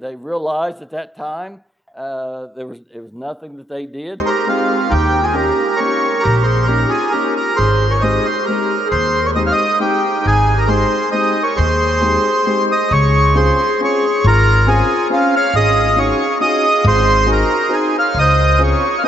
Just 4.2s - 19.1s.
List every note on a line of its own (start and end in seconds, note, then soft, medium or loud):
4.23 4.46 G4 medium
4.23 4.26 G#4 soft
4.23 4.48 A#4 medium
4.23 4.29 C5 medium
4.47 4.70 G#3 soft
4.47 4.71 C4 soft
4.47 4.89 C4 medium
4.47 4.71 D#4 medium
4.47 4.93 F4 medium
4.47 4.71 G4 medium
4.89 5.49 D#2 loud
4.89 5.21 D#4 medium
4.89 5.26 G4 medium
5.22 5.33 F4 medium
5.22 5.35 G#4 medium
5.33 5.58 A#3 medium
5.33 5.58 C#4 medium
5.33 5.59 D#4 medium
5.33 5.77 G4 medium
5.33 5.59 G4 medium
5.33 5.80 A#4 medium
5.77 6.03 A#3 medium
5.77 6.04 C#4 soft
5.77 6.04 D#4 medium
5.77 6.20 A#4 medium
5.77 6.24 C#5 medium
5.81 6.04 G4 medium
6.20 6.44 G4 medium
6.20 6.46 A#4 loud
6.25 6.83 A#1 loud
6.43 6.66 G#4 medium
6.43 6.67 C5 medium
6.63 6.90 A#4 medium
6.67 6.92 A#3 soft
6.67 6.92 C#4 medium
6.67 6.93 D#4 medium
6.67 6.88 G4 medium
6.67 6.93 G4 medium
6.88 7.10 F4 medium
6.88 7.13 G#4 medium
7.10 7.37 C#4 soft
7.10 7.35 G4 medium
7.10 7.35 A#4 medium
7.14 7.38 A#3 soft
7.14 7.38 D#4 soft
7.14 7.38 G4 medium
7.36 7.55 G4 medium
7.36 7.59 A#4 medium
7.56 8.17 G#1 medium
7.56 7.89 G#4 medium
7.56 7.93 C5 loud
7.89 7.98 A#4 medium
7.89 8.03 C#5 medium
7.98 8.26 G#3 medium
7.98 8.21 C5 medium
7.98 8.27 D#5 medium
8.03 8.27 C4 medium
8.03 8.27 D#4 medium
8.03 8.27 G4 medium
8.22 8.42 G#4 medium
8.22 8.46 C5 medium
8.42 8.73 G4 medium
8.42 8.88 A#4 medium
8.48 8.71 G#3 medium
8.48 8.72 C4 soft
8.48 8.72 D#4 soft
8.48 8.72 G4 medium
8.87 9.21 G#4 medium
8.91 9.49 D#2 loud
8.91 9.27 C5 medium
9.22 9.28 A#4 medium
9.26 9.31 C#5 medium
9.33 9.59 G#3 medium
9.33 9.60 C4 medium
9.33 9.60 D#4 medium
9.33 9.60 G4 medium
9.33 9.42 C5 medium
9.33 9.43 D#5 medium
9.46 9.48 C#5 medium
9.46 9.53 F5 medium
9.52 9.79 D#5 loud
9.78 10.04 G#3 medium
9.78 10.04 C4 soft
9.78 10.20 D#4 medium
9.78 10.04 D#4 medium
9.78 10.26 G4 medium
9.78 10.05 G4 medium
10.21 10.54 D#4 medium
10.25 10.83 G#1 medium
10.25 10.61 G#4 loud
10.55 10.65 G4 medium
10.55 10.69 A#4 medium
10.66 10.92 G#3 medium
10.66 10.92 C4 soft
10.66 10.92 D#4 medium
10.66 10.92 G4 medium
10.66 11.09 G#4 medium
10.66 11.10 C5 medium
11.11 11.36 G#3 medium
11.11 11.36 C4 medium
11.11 11.36 D#4 medium
11.11 11.36 G4 medium
11.11 11.39 C5 medium
11.11 11.43 D#5 medium
11.42 11.54 A#4 medium
11.42 11.58 C#5 medium
11.55 12.16 D#2 loud
11.55 12.65 G#4 medium
11.55 12.65 C5 loud
12.01 12.25 G#3 medium
12.01 12.25 C4 medium
12.01 12.25 D#4 medium
12.01 12.25 G4 medium
12.46 12.70 G#3 medium
12.46 12.70 C4 medium
12.46 12.70 D#4 medium
12.46 12.70 G4 medium
12.71 12.90 C5 medium
12.71 12.93 D#5 medium
12.91 13.48 C#2 loud
12.91 13.32 G#4 medium
12.91 13.37 C#5 loud
13.35 13.58 C4 medium
13.35 13.58 C#4 medium
13.35 13.58 F4 medium
13.35 13.59 G#4 medium
13.35 13.77 G#4 medium
13.35 13.81 C5 medium
13.80 14.03 C4 soft
13.80 14.03 C#4 medium
13.80 14.03 F4 soft
13.80 14.03 G#4 medium
13.80 14.22 G#4 medium
13.80 14.27 C#5 medium
14.24 14.81 G#1 loud
14.24 14.65 F4 medium
14.24 14.70 A#4 loud
14.67 14.90 C4 medium
14.67 14.90 C#4 medium
14.67 14.90 F4 medium
14.67 15.09 F4 medium
14.67 14.90 G#4 medium
14.67 15.08 G#4 medium
15.10 15.33 C4 medium
15.10 15.33 C#4 medium
15.10 15.33 F4 soft
15.10 15.35 F4 medium
15.10 15.33 G#4 medium
15.14 15.33 C#4 medium
15.36 15.54 C#5 medium
15.36 15.56 F5 loud
15.53 16.10 G#1 medium
15.53 15.95 G#4 loud
15.53 15.99 D#5 loud
15.96 16.19 C#4 medium
15.96 16.20 D#4 medium
15.96 16.20 F#4 medium
15.96 16.20 G#4 medium
15.96 16.39 G#4 medium
15.96 16.38 C#5 medium
16.41 16.63 C#4 medium
16.41 16.64 D#4 medium
16.41 16.64 F#4 medium
16.41 16.64 G#4 medium
16.41 16.86 D#5 loud
16.45 16.84 G#4 medium
16.84 17.41 G#1 loud
16.84 17.26 G#4 loud
16.84 17.31 C5 loud
17.26 17.50 C4 medium
17.26 17.50 D#4 medium
17.26 17.50 F#4 medium
17.26 17.62 F#4 medium
17.26 17.50 G#4 medium
17.32 17.75 A#4 medium
17.69 17.94 C4 medium
17.69 17.94 D#4 medium
17.69 17.93 F#4 medium
17.69 17.94 G#4 medium
17.74 17.94 D#4 medium
17.74 17.97 G#4 medium
17.97 18.16 C#5 medium
17.97 18.18 F5 medium
18.14 18.72 C#2 medium
18.19 18.59 C5 loud
18.19 18.62 D#5 loud
18.58 18.82 C4 medium
18.58 18.82 C#4 medium
18.58 18.82 F4 medium
18.58 18.82 G#4 medium
18.63 18.97 G#4 medium
18.63 19.01 C#5 medium
18.97 19.03 C#5 medium
18.97 19.03 F5 medium
19.03 19.08 C4 medium
19.03 19.08 C#4 medium
19.03 19.08 F4 medium
19.03 19.08 G#4 medium
19.03 19.08 C5 medium
19.03 19.08 D#5 medium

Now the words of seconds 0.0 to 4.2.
They realized at that time uh, there was it was nothing that they did.